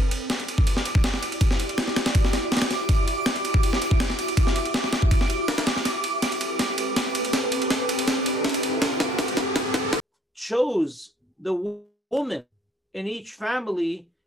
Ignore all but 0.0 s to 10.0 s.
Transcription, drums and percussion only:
0.11 ride medium
0.30 snare loud
0.30 ride medium
0.40 ride soft
0.48 ride medium
0.58 kick medium
0.67 ride medium
0.77 snare soft
0.85 ride medium
0.95 kick medium
1.04 snare loud
1.04 ride medium
1.14 snare soft
1.23 ride medium
1.32 ride soft
1.41 kick loud
1.41 ride medium
1.51 snare soft
1.60 ride medium
1.69 ride soft
1.78 snare loud
1.78 ride medium
1.88 snare soft
1.96 snare loud
1.96 ride medium
2.06 snare loud
2.06 ride medium
2.15 kick loud
2.15 ride medium
2.25 snare soft
2.33 snare soft
2.33 ride medium
2.52 snare medium
2.52 ride medium
2.57 snare medium
2.57 ride medium
2.62 snare loud
2.62 ride medium
2.71 snare soft
2.71 ride medium
2.89 kick loud
2.89 ride medium
3.08 ride medium
3.26 snare loud
3.26 ride medium
3.36 ride soft
3.45 ride medium
3.54 kick medium
3.63 ride medium
3.73 snare soft
3.82 ride medium
3.91 kick medium
4.00 snare loud
4.00 ride medium
4.10 snare soft
4.19 ride medium
4.28 ride soft
4.37 kick loud
4.37 ride medium
4.47 snare soft
4.56 ride medium
4.65 ride soft
4.74 snare loud
4.74 ride medium
4.84 snare soft
4.93 snare loud
4.93 ride medium
5.02 kick medium
5.11 kick loud
5.11 ride medium
5.21 snare soft
5.30 ride medium
5.48 snare loud
5.48 ride medium
5.58 snare loud
5.58 ride medium
5.67 snare loud
5.67 ride medium
5.76 snare soft
5.85 snare soft
5.85 ride medium
6.04 ride medium
6.22 snare medium
6.22 ride medium
6.32 ride soft
6.41 ride medium
6.59 snare medium
6.59 ride medium
6.78 ride medium
6.96 snare medium
6.96 ride medium
7.15 ride medium
7.25 ride soft
7.33 snare medium
7.33 ride medium
7.52 ride medium
7.62 ride soft
7.70 snare medium
7.70 ride medium
7.89 ride medium
7.99 ride medium
8.08 snare medium
8.08 ride medium
8.26 ride medium
8.44 snare medium
8.44 ride medium
8.49 ride medium
8.54 ride medium
8.63 ride medium
8.82 snare medium
8.82 ride medium
9.00 snare medium
9.00 ride medium
9.19 snare medium
9.19 ride medium
9.28 ride soft
9.37 snare medium
9.37 ride medium
9.56 snare medium
9.56 ride medium
9.74 snare medium
9.74 ride medium
9.93 snare medium
9.93 ride medium

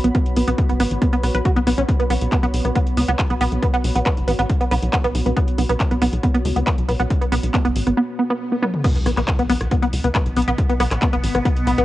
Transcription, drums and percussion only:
0.04 closed hi-hat medium
0.15 kick loud
0.15 closed hi-hat medium
0.26 closed hi-hat soft
0.36 open hi-hat loud
0.48 closed hi-hat medium
0.58 kick loud
0.58 closed hi-hat medium
0.69 closed hi-hat medium
0.80 open hi-hat loud
0.91 closed hi-hat medium
1.02 kick loud
1.02 closed hi-hat medium
1.13 closed hi-hat medium
1.23 open hi-hat loud
1.35 closed hi-hat medium
1.45 kick loud
1.45 closed hi-hat medium
1.56 closed hi-hat medium
1.67 open hi-hat loud
1.78 closed hi-hat medium
1.89 kick loud
1.89 closed hi-hat medium
2.00 closed hi-hat soft
2.10 open hi-hat loud
2.22 closed hi-hat medium
2.32 kick loud
2.32 clap loud
2.32 closed hi-hat soft
2.43 closed hi-hat medium
2.54 open hi-hat loud
2.65 closed hi-hat soft
2.76 kick loud
2.76 closed hi-hat medium
2.87 closed hi-hat medium
2.97 open hi-hat loud
3.08 closed hi-hat medium
3.19 kick loud
3.19 clap loud
3.19 closed hi-hat medium
3.30 closed hi-hat medium
3.41 open hi-hat loud
3.52 closed hi-hat soft
3.63 kick loud
3.63 closed hi-hat medium
3.74 closed hi-hat soft
3.84 open hi-hat loud
3.96 closed hi-hat medium
4.06 kick loud
4.06 clap loud
4.06 closed hi-hat medium
4.17 closed hi-hat medium
4.28 open hi-hat loud
4.39 closed hi-hat soft
4.50 kick loud
4.50 closed hi-hat medium
4.61 closed hi-hat medium
4.71 open hi-hat loud
4.82 closed hi-hat medium
4.93 kick loud
4.93 clap loud
4.93 closed hi-hat medium
5.04 closed hi-hat medium
5.15 open hi-hat loud
5.26 closed hi-hat soft
5.37 kick loud
5.37 closed hi-hat medium
5.48 closed hi-hat medium
5.58 open hi-hat loud
5.69 closed hi-hat medium
5.80 kick loud
5.80 clap loud
5.80 closed hi-hat medium
5.91 closed hi-hat medium
6.02 open hi-hat loud
6.13 closed hi-hat medium
6.23 kick loud
6.23 closed hi-hat medium
6.35 closed hi-hat medium
6.45 open hi-hat loud
6.56 closed hi-hat medium
6.67 kick loud
6.67 clap loud
6.67 closed hi-hat medium
6.78 closed hi-hat medium
6.89 open hi-hat loud
7.00 closed hi-hat medium
7.10 kick loud
7.10 closed hi-hat medium
7.22 closed hi-hat medium
7.32 open hi-hat loud
7.43 closed hi-hat medium
7.54 kick loud
7.54 clap loud
7.54 closed hi-hat medium
7.65 closed hi-hat medium
7.76 open hi-hat loud
7.87 closed hi-hat medium
8.63 high tom medium
8.74 mid tom medium
8.84 kick loud
8.84 closed hi-hat medium
8.84 crash loud
8.96 closed hi-hat medium
9.06 cross-stick medium
9.06 open hi-hat loud
9.17 cross-stick medium
9.17 clap medium
9.17 closed hi-hat medium
9.28 kick loud
9.28 clap loud
9.28 closed hi-hat medium
9.39 closed hi-hat medium
9.50 open hi-hat loud
9.61 cross-stick medium
9.61 closed hi-hat medium
9.71 kick loud
9.71 closed hi-hat medium
9.82 closed hi-hat medium
9.93 open hi-hat loud
10.04 closed hi-hat medium
10.15 kick loud
10.15 cross-stick medium
10.15 clap loud
10.15 closed hi-hat medium
10.26 closed hi-hat medium
10.36 open hi-hat loud
10.42 closed hi-hat medium
10.48 closed hi-hat medium
10.58 kick loud
10.58 closed hi-hat medium
10.69 closed hi-hat medium
10.80 cross-stick medium
10.80 open hi-hat loud
10.91 cross-stick medium
10.91 clap medium
10.91 closed hi-hat medium
11.02 kick loud
11.02 clap loud
11.02 closed hi-hat medium
11.13 closed hi-hat medium
11.23 open hi-hat loud
11.35 cross-stick medium
11.35 closed hi-hat medium
11.45 kick loud
11.45 closed hi-hat medium
11.56 closed hi-hat medium
11.67 open hi-hat loud
11.78 closed hi-hat medium

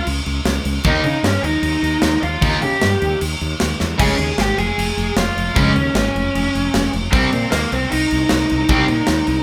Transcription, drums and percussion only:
0.07 crash medium
0.26 crash medium
0.45 snare loud
0.45 crash medium
0.65 crash medium
0.84 kick loud
0.84 crash medium
1.04 crash medium
1.24 snare loud
1.24 crash medium
1.44 crash medium
1.63 crash medium
1.84 crash medium
2.02 snare loud
2.02 crash medium
2.23 crash medium
2.42 kick loud
2.42 crash medium
2.62 crash medium
2.81 snare loud
2.81 crash medium
3.02 crash medium
3.21 crash medium
3.41 crash medium
3.60 snare loud
3.60 crash medium
3.80 snare medium
4.00 kick loud
4.00 crash loud
4.00 crash medium
4.18 crash medium
4.38 snare loud
4.38 crash medium
4.58 crash medium
4.79 crash medium
4.98 crash medium
5.17 snare loud
5.17 crash medium
5.38 crash medium
5.56 kick loud
5.56 crash medium
5.76 crash medium
5.95 snare loud
5.95 crash medium
6.16 crash medium
6.35 crash medium
6.55 crash medium
6.74 snare loud
6.74 crash medium
6.93 crash medium
7.13 kick loud
7.13 crash medium
7.32 crash medium
7.52 snare loud
7.52 crash medium
7.72 crash medium
7.92 crash medium
8.11 crash medium
8.29 snare loud
8.29 crash medium
8.49 crash medium
8.69 kick loud
8.69 crash medium
8.88 crash medium
9.07 snare loud
9.07 crash medium
9.27 crash medium

